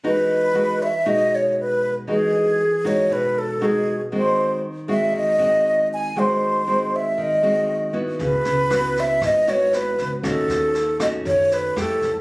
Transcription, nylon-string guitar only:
\new Staff \with { instrumentName = "Nylon-string guitar" } { \time 4/4 \key e \major \tempo 4 = 118 << { <gis dis' fis'>4 <gis dis' fis'>8 r8 <gis dis' fis'>2 | <gis dis' fis'>4 r8 <gis dis' fis'>4. <gis dis' fis'>8 r8 | <gis bis fis'>4 r8 <gis bis fis'>4 <gis bis fis'>4. | <gis bis fis'>4 <gis bis fis'>4. <gis bis fis'>4 <b e' fis'>8~ |
<b e' fis'>4 <b e' fis'>4. <b e' fis'>4. | <a cis' fis'>4 r8 <a cis' fis'>4. <a e' g'>8 r8 | } \\ { e2 b,2 | e2 b,2 | dis2 dis2 | dis2 dis2 |
cis2 gis,2 | dis2 dis4 r4 | } >> }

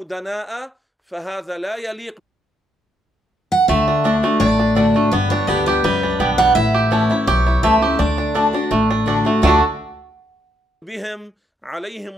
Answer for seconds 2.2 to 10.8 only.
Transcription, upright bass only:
\new Staff \with { instrumentName = "Upright bass" } { \clef bass \time 4/4 \key d \major \tempo 4 = 167 r1 | d,2 a,,2 | g,,4 d,4 cis,4 b,,4 | a,,2 b,,4 cis,4 |
d,2 a,,2 | d,8 r2. r8 | }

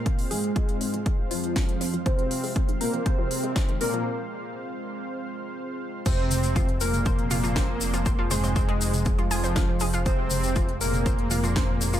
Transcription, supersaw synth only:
\new Staff \with { instrumentName = "Supersaw synth" } { \clef bass \time 4/4 \key f \minor \tempo 4 = 120 <bes, bes>8 <aes, aes>2 <f, f>4. | <c c'>4. <bes, bes>8 <c c'>4. <bes, bes>8 | r1 | <c c'>4. <bes, bes>2~ <bes, bes>8~ |
<bes, bes>8 <aes, aes>2 <f, f>4. | <c c'>4. <bes, bes>2~ <bes, bes>8 | }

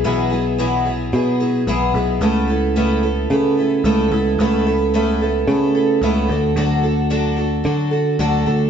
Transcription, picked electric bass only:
\new Staff \with { instrumentName = "Picked electric bass" } { \clef bass \time 4/4 \key a \lydian \tempo 4 = 110 b,,2 b,4 b,,8 b,,8 | cis,2 cis4 cis,8 cis,8 | cis,2 cis4 cis,8 d,8 | d,2 d4 d,8 d,8 | }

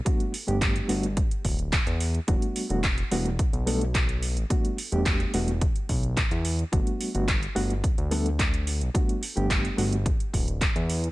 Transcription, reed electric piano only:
\new Staff \with { instrumentName = "Reed electric piano" } { \time 4/4 \key g \major \tempo 4 = 108 <g a b d' fis'>8 r16 <g a b d' g'>8. <g a b d' fis'>16 r2 r16 | <g a b d' fis'>8. <g a b d' fis'>16 r8 <g a b d' fis'>16 r8. <g a b d' a'>16 r4 r16 | <g a b d' fis'>8 r16 <g a b d' g'>8. <g a b d' fis'>16 r2 r16 | <g a b d' fis'>8. <g a b d' fis'>16 r8 <g a b d' fis'>16 r8. <g a b d' a'>16 r4 r16 |
<g a b d' fis'>8 r16 <g a b d' g'>8. <g a b d' fis'>16 r2 r16 | }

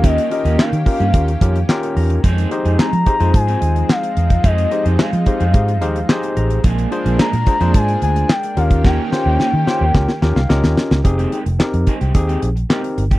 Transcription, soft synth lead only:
\new Staff \with { instrumentName = "Soft synth lead" } { \time 4/4 \key f \minor \tempo 4 = 109 ees''8 ees''8 f''2~ f''8 r8 | r4 bes''4 aes''4 f''4 | ees''8 ees''8 f''2~ f''8 r8 | r4 bes''4 aes''8 aes''8 g''8 f''8 |
g''2.~ g''8 r8 | r1 | }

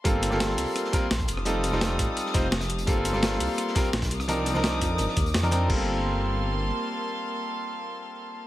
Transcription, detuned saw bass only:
\new Staff \with { instrumentName = "Detuned saw bass" } { \clef bass \time 4/4 \key g \minor \tempo 4 = 170 g,,8. g,,8. c,16 r4 r16 bes,,8 f,,8~ | f,,8. f,,8. a,,16 r8. f,,4. | g,,8. g,,8. c,16 r4 r16 bes,,8 c,8~ | c,8. c,8. f,8 g,,16 r16 ees,8 f,4 |
g,,2. r4 | r1 | }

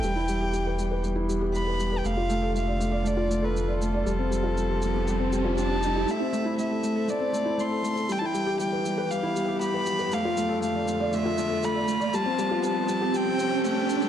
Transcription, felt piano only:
\new Staff \with { instrumentName = "Felt piano" } { \time 4/4 \key a \minor \tempo 4 = 119 g16 e'16 g16 g'16 g16 b'16 g16 b'16 g16 e'16 g16 g'16 g16 b'16 g16 b'16 | a16 f'16 a16 a'16 a16 d''16 a16 d''16 a16 f'16 a16 a'16 a16 d''16 a16 d''16 | g16 c'16 g16 f'16 g16 g'16 g16 g'16 g16 c'16 g16 f'16 g16 g'16 g16 g'16 | a16 c'16 a16 e'16 a16 a'16 a16 a'16 a16 c'16 a16 e'16 a16 a'16 a16 a'16 |
g16 e'16 g16 g'16 g16 b'16 g16 b'16 g16 e'16 g16 g'16 g16 b'16 g16 b'16 | a16 f'16 a16 a'16 a16 d''16 a16 d''16 a16 f'16 a16 a'16 a16 d''16 a16 d''16 | g16 c'16 g16 f'16 g16 g'16 g16 g'16 g16 c'16 g16 c'16 a16 a16 c'16 g16 | }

